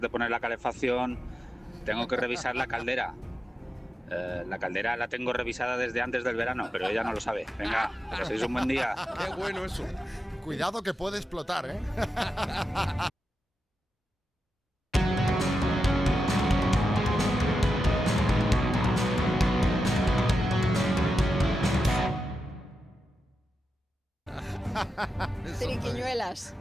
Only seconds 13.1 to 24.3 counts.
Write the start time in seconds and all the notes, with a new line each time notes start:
14.94 F#1 F#3, kick, floor tom
15.17 F#1 F#3, mid tom
15.28 floor tom
15.40 F#1 C#4, snare
15.62 E1 F#3, floor tom
15.84 F#1 C#4, kick
16.06 B3, kick, floor tom
16.28 C#2 F#3, snare, mid tom
16.39 floor tom
16.51 F#1 C#4, kick
16.62 mid tom
16.73 G#1 G#2, kick, floor tom
16.95 G#1 G#3, mid tom
17.06 floor tom
17.18 G#1 B3, snare
17.40 F#1 G#3, floor tom
17.63 G#1 B3, kick
17.84 D#4, kick, floor tom
18.06 D#2 G#3, snare, mid tom
18.18 floor tom
18.29 G#1 B3, kick, mid tom
18.41 mid tom
18.52 B1 B2, kick, floor tom
18.74 B1 F#3, mid tom
18.84 floor tom
18.96 B1 B3, snare
19.18 G#1 F#3, floor tom
19.41 B1 B3, kick
19.63 D#4, kick, floor tom
19.85 F#1 F#3, snare, mid tom
19.96 floor tom
20.07 B1 B3, kick
20.18 mid tom
20.29 F#1 F#3, kick, floor tom
20.51 F#1 F#3, mid tom
20.63 floor tom
20.74 F#1 C#4, snare
20.95 E1 F#3, floor tom
21.19 F#1 C#4, kick
21.40 E4, kick, floor tom
21.62 C#2 F#3, snare, mid tom
21.74 floor tom
21.85 B1 B2 F#3 B3 D#4 F#4, kick, crash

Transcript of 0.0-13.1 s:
de poner la calefacción tengo que revisar la caldera. Eh, la caldera la tengo revisada desde antes del verano, pero ella no lo sabe. Venga, que paséis un buen día. Qué bueno eso. Cuidado que puede explotar, ¿eh?